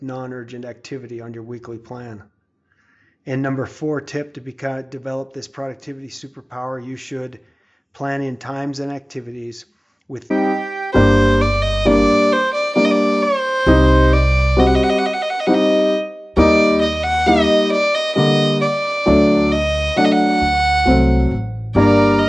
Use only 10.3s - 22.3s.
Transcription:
Already playing: G3 C4 D#4 G4
10.94 G1 G3 A#3 D4 C5
11.41 D5
11.62 D#5
11.85 G3 A#3 D4 D5
12.32 C5
12.54 D5
12.75 G3 A#3 D4 D5
12.85 D#5
12.90 D5
13.22 C5
13.66 C2 G3 C4 D#4
14.13 D5
14.57 G3 C4 F#4 D#5
14.66 F#5
14.74 D#5
14.83 F#5
14.89 D#5
14.98 F#5
15.06 D#5
15.13 F#5
15.22 D#5
15.30 F#5
15.40 D#5
15.46 G3 C4 D#4 F#5
15.54 D#5
16.37 D#2 G3 A#3 D#4 D5
16.82 D#5
17.03 F#5
17.26 G3 A#3 D#4 D#5
17.72 D5
17.95 D#5
18.16 D3 G3 A#3 D#5
18.61 D5
19.06 D2 F#3 A3 D4
19.52 D#5
19.96 F#3 A3 D4 F#5
20.04 D#5
20.11 F#5
20.41 D2
20.85 C2 F#3 A3 C4
21.31 A1
21.75 G1 G3 A#3 D4 A#4 D5
22.19 D#5

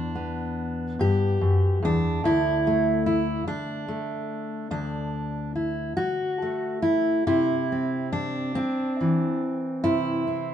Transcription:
Already playing: E2 D4
0.15 B3
0.99 G2 G4
1.41 F#2
1.82 E2 D4
2.24 D2 E4
2.67 A3
3.06 E4
3.48 D4, muted steel-string acoustic guitar stroke
3.88 A3
4.71 D2 D4
5.55 E4
5.97 F#4, muted steel-string acoustic guitar stroke
6.42 A3
6.82 E4
7.27 C3 E4
7.72 C4
8.13 D4
8.55 C4, muted steel-string acoustic guitar stroke
9.01 E3
9.84 C3 E4
10.27 C4

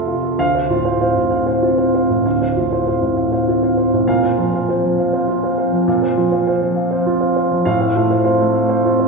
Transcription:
Already playing: F1 F2 A3 F4 A4 E5 F5
0.07 C3 F4
0.24 A4
0.39 D2 F5
0.55 C5 F5
0.70 A2 F4
0.85 C5 F5
1.01 C4 C5 F5
1.16 A2
1.31 F5
1.46 C5 F5
1.62 C4 F4
1.78 C5 F5
1.94 C5 F5
2.09 A2
2.26 D2 F5
2.41 C5 F5
2.57 A2 F4
2.73 C5 F5
2.87 C4 C5 F5
3.01 A2
3.17 F5
3.32 C5 F5
3.48 C4 F4
3.63 C5 F5
3.77 C5 F5
3.93 A2
4.08 A#2 F5
4.23 C5 F5
4.38 F3 F4
4.54 C5 F5
4.69 C4 C5 F5
4.84 F3
4.99 F5
5.13 C5 F5
5.28 C4 F4
5.44 C5 F5
5.58 C5 F5
5.72 F3
5.88 A#2 F5
6.02 C5 F5
6.16 F3 F4
6.32 C5 F5
6.47 C4 C5 F5
6.62 F3
6.76 F5
6.91 C5 F5
7.06 C4 F4
7.21 C5 F5
7.36 C5 F5
7.51 F3
7.65 A2 F5
7.81 C5 F5
7.96 A3 F4
8.11 C5 F5
8.24 C4 C5 F5
8.41 A3
8.55 F5
8.69 C5 F5
8.85 C4 F4
8.99 C5 F5

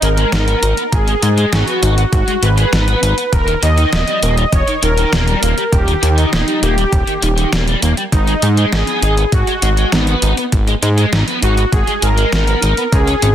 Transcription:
0.02 G#1 G#3 A#4, closed hi-hat
0.17 G#3, closed hi-hat
0.32 G#1 D#4, snare, closed hi-hat
0.47 B3, closed hi-hat
0.62 G#1 D#4, closed hi-hat
0.77 B3, closed hi-hat
0.92 G#1 G#4, kick, closed hi-hat
1.07 G#3, closed hi-hat
1.22 G#2 G#3, closed hi-hat
1.37 G#3, closed hi-hat
1.52 G#1 D#4 F#4, snare, closed hi-hat
1.67 B3, closed hi-hat
1.82 G#1 D#4, closed hi-hat
1.97 B3, closed hi-hat
2.12 G#1 F#4, kick, closed hi-hat
2.27 G#3, closed hi-hat
2.42 G#1 G#3 B4, closed hi-hat
2.57 G#3, closed hi-hat
2.72 G#1 D#4, snare, closed hi-hat
2.87 B3, closed hi-hat
3.02 G#1 D#4, closed hi-hat
3.17 B3, closed hi-hat
3.33 D#1 A#4, kick, closed hi-hat
3.47 D#3, closed hi-hat
3.62 D#2 D#3 D#5, closed hi-hat
3.77 D#3, closed hi-hat
3.92 D#1 A#3, snare, closed hi-hat
4.07 G3, closed hi-hat
4.22 D#1 A#3, closed hi-hat
4.37 G3, closed hi-hat
4.52 D#1 C#5, kick, closed hi-hat
4.67 D#3, closed hi-hat
4.82 D#1 D#3 A#4, closed hi-hat
4.97 D#3, closed hi-hat
5.12 D#1 A#3, snare, closed hi-hat
5.28 G3, closed hi-hat
5.43 D#1 A#3, closed hi-hat
5.58 G3, closed hi-hat
5.72 D#1 G4, kick, closed hi-hat
5.87 D#3, closed hi-hat
6.03 D#2 D#3, closed hi-hat
6.17 D#3 D#4, closed hi-hat
6.32 D#1 A#3 D#4, snare, closed hi-hat
6.47 G3, closed hi-hat
6.62 D#1 A#3 G4, closed hi-hat
6.77 G3, closed hi-hat
6.92 D#1, kick, closed hi-hat
7.07 D#3, closed hi-hat
7.22 D#1 D#3, closed hi-hat
7.37 D#3, closed hi-hat
7.52 D#1 A#3, snare, closed hi-hat
7.67 G3, closed hi-hat
7.82 D#1 A#3, closed hi-hat
7.97 G3, closed hi-hat
8.12 G#1 D#4, kick, closed hi-hat
8.27 G#3, closed hi-hat
8.42 G#2 G#3, closed hi-hat
8.57 G#3, closed hi-hat
8.72 G#1 D#4 G#4, snare, closed hi-hat
8.87 B3, closed hi-hat
9.02 G#1 D#4, closed hi-hat
9.18 B3, closed hi-hat
9.32 G#1 F#4, kick, closed hi-hat
9.47 G#3, closed hi-hat
9.62 G#1 G#3, closed hi-hat
9.77 G#3, closed hi-hat
9.92 G#1 B3 D#4, snare, closed hi-hat
10.07 B3, closed hi-hat
10.22 G#1 D#4, closed hi-hat
10.37 B3, closed hi-hat
10.52 G#1, kick, closed hi-hat
10.67 G#3, closed hi-hat
10.82 G#2 G#3, closed hi-hat
10.98 G#3, closed hi-hat
11.12 G#1 D#4, snare, closed hi-hat
11.28 B3, closed hi-hat
11.42 G#1 D#4 F#4, closed hi-hat
11.57 B3, closed hi-hat
11.72 G#1 G#4, kick, closed hi-hat
11.87 G#3, closed hi-hat
12.02 G#1 G#3 A#4, closed hi-hat
12.17 G#3, closed hi-hat
12.32 G#1 D#4, snare, closed hi-hat
12.47 B3, closed hi-hat
12.62 G#1 D#4, closed hi-hat
12.77 B3, closed hi-hat
12.92 C#2 G#4, kick, closed hi-hat
13.07 C#4, closed hi-hat
13.22 G#1 C#4, closed hi-hat

